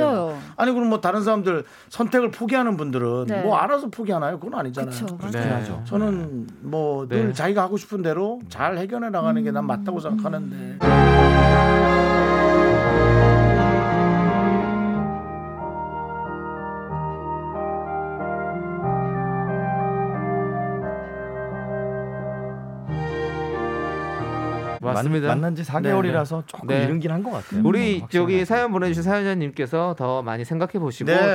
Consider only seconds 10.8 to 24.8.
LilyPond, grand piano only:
\new Staff \with { instrumentName = "Grand piano" } { \time 3/4 \key bes \dorian \tempo 4 = 90 des,8 <aes f' des''>8 <aes f' des''>8 <aes f' des''>8 <aes f' des''>8 <aes f' des''>8 | bes,,8 <aes f' f''>8 <bes f' f''>8 <aes f' f''>8 <bes f' f''>8 <aes f' f''>8 | \key ees \major ees,4 <g f' ees''>4 <g ees' f'>4 | ees,4 <g f' ees''>4 <g f' ees''>4 |
c,4 <g g' ees''>4 <g ees' g'>4 | c,4 <g g' ees''>4 <g g' ees''>4 | \tuplet 3/2 { ees,8 f'8 g'8 f'8 ees'8 f'8 bes,8 f'8 bes,8 } | }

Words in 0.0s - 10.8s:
맞아요. 아니 그럼 뭐 다른 사람들 선택을 포기하는 분들은 네. 뭐 알아서 포기하나요? 그건 아니잖아요. 맞아요. 네. 저는 뭐늘 네. 자기가 하고 싶은 대로 잘 해결해 나가는 게 난 맞다고 생각하는데.